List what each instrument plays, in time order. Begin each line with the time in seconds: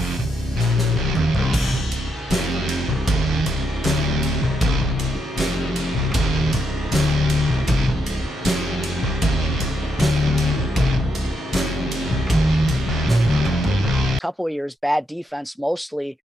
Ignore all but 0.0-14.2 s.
0.00 fingered electric bass F1, distorted electric guitar F2
0.18 fingered electric bass C1, distorted electric guitar C2
0.56 fingered electric bass A#1, distorted electric guitar A#2, snare
0.78 snare
0.94 fingered electric bass C1, distorted electric guitar C2
1.14 fingered electric bass D#1, distorted electric guitar D#2, mid tom
1.34 fingered electric bass C1, distorted electric guitar C2, floor tom
1.53 fingered electric bass C1, distorted electric guitar C2, kick, crash
1.72 fingered electric bass C1, distorted electric guitar C2
1.92 ride
2.30 fingered electric bass F1, distorted electric guitar F2, snare, ride
2.69 ride
2.88 fingered electric bass C1, distorted electric guitar C2
3.07 fingered electric bass D#1, distorted electric guitar D#2, kick, ride
3.45 fingered electric bass C1, distorted electric guitar C2, ride
3.84 fingered electric bass D1, distorted electric guitar D2, snare, ride
4.23 ride
4.42 fingered electric bass C1, distorted electric guitar C2
4.61 fingered electric bass C1, distorted electric guitar C2, kick, ride
4.80 fingered electric bass C1, distorted electric guitar C2
4.99 ride
5.37 fingered electric bass F1, distorted electric guitar F2, snare, ride
5.76 ride
5.95 fingered electric bass C1, distorted electric guitar C2
6.14 fingered electric bass D#1, distorted electric guitar D#2, kick, ride
6.53 fingered electric bass C1, distorted electric guitar C2, ride
6.91 fingered electric bass D1, distorted electric guitar D2, snare, ride
7.30 ride
7.49 fingered electric bass C1, distorted electric guitar C2
7.67 fingered electric bass C1, distorted electric guitar C2, kick, ride
7.87 fingered electric bass C1, distorted electric guitar C2
8.06 ride
8.45 fingered electric bass F1, distorted electric guitar F2, snare, ride
8.83 ride
9.03 fingered electric bass C1, distorted electric guitar C2
9.21 fingered electric bass D#1, distorted electric guitar D#2, kick, ride
9.60 fingered electric bass C1, distorted electric guitar C2, ride
9.98 fingered electric bass D1, distorted electric guitar D2, snare, ride
10.38 ride
10.57 fingered electric bass C1, distorted electric guitar C2
10.76 fingered electric bass C1, distorted electric guitar C2, kick, ride
10.96 fingered electric bass C1, distorted electric guitar C2
11.15 ride
11.53 fingered electric bass F1, distorted electric guitar F2, snare, ride
11.92 ride
12.11 fingered electric bass C1, distorted electric guitar C2
12.30 fingered electric bass D#1, distorted electric guitar D#2, kick, ride
12.68 fingered electric bass C1, distorted electric guitar C2, ride
12.87 fingered electric bass D#1, distorted electric guitar D#2
13.07 fingered electric bass A#1, distorted electric guitar A#2, snare
13.26 fingered electric bass D1, distorted electric guitar D2
13.45 fingered electric bass F1, distorted electric guitar F2, mid tom
13.63 fingered electric bass G1, distorted electric guitar G2, floor tom
13.83 fingered electric bass C1, distorted electric guitar C2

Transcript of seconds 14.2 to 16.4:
couple of years, bad defense mostly.